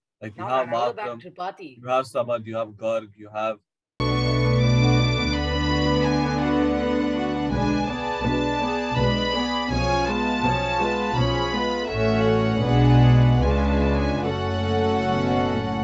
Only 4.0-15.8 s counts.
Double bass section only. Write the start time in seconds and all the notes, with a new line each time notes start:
Already playing: B1
5.34 D2
7.51 B1
8.23 B1
8.97 B1
9.71 B1
10.44 B1
11.17 B1
11.90 A1
12.63 B1
13.42 C#2
14.25 F#1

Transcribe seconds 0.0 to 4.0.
like you Now have another back Markram, Tripathi. you have Samad, you have Garg, you have